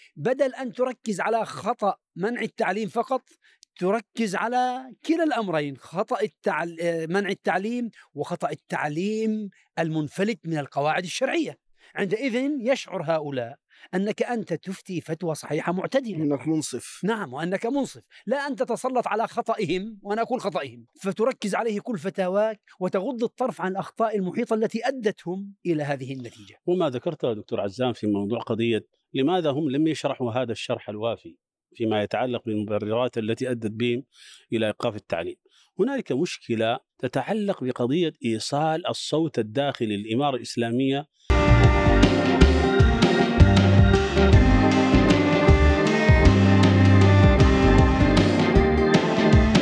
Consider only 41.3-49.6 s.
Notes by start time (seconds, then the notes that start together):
Already playing: G3 D4 F4 A#4
41.48 A#1
41.64 kick, ride
41.85 G1 D4
42.02 C4 D4, snare, open hi-hat
42.26 snare
42.38 D2 G3 F4 G4, snare, open hi-hat
42.44 A#5
42.63 G4
42.79 A3 A#3, kick, ride
43.02 snare, open hi-hat
43.19 snare
43.40 G2 D4, kick, ride
43.57 snare, ride
43.78 kick
43.93 D2 G4, ride
44.16 G3, snare
44.30 G1 D#3 G3, kick, ride
44.34 C4 A4 C5
44.71 ride
44.92 G1 D4, snare
45.09 D4, snare, ride
45.33 snare
45.44 D#3 G3 G4
45.48 D2 A4 C5, kick, ride
45.70 G4
45.85 A3 D#4, ride
46.09 kick
46.25 G2 C4, snare, ride
46.46 D4
46.63 snare, ride
46.85 ride
47.01 D4 G4, snare, ride
47.23 G3, kick
47.37 D#3 G3 C4 A4, kick, ride
47.43 C5
47.62 G1
47.78 kick, ride
48.00 G1 D4
48.17 A#3 D4, snare, open hi-hat
48.39 snare
48.54 D2 D#3 G3 G4 A4
48.59 C5
48.77 G4
48.94 A3, snare, ride
49.17 snare
49.33 kick, ride
49.52 D#3 G3 D4, snare, ride
49.56 A4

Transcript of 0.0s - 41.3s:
بدل أن تركز على خطأ منع التعليم فقط تركز على كلا الأمرين خطأ التعل... منع التعليم وخطأ التعليم المنفلت من القواعد الشرعية. عندئذ يشعر هؤلاء أنك أنت تفتي فتوى صحيحة معتدلة. انك منصف. نعم وأنك منصف. لا ان تتسلط على خطئهم وأنا أقول خطئهم. فتركز عليه كل فتاواك وتغض الطرف عن الأخطاء المحيطة التي أدتهم إلى هذه النتيجة. وما ذكرته دكتور عزام في موضوع قضية لماذا هم لم يشرحوا هذا الشرح الوافي فيما يتعلق بالمبررات التي أدت بهم إلى إيقاف التعليم. هنالك مشكلة تتعلق بقضية إيصال الصوت الداخلي للإمارة الإسلامية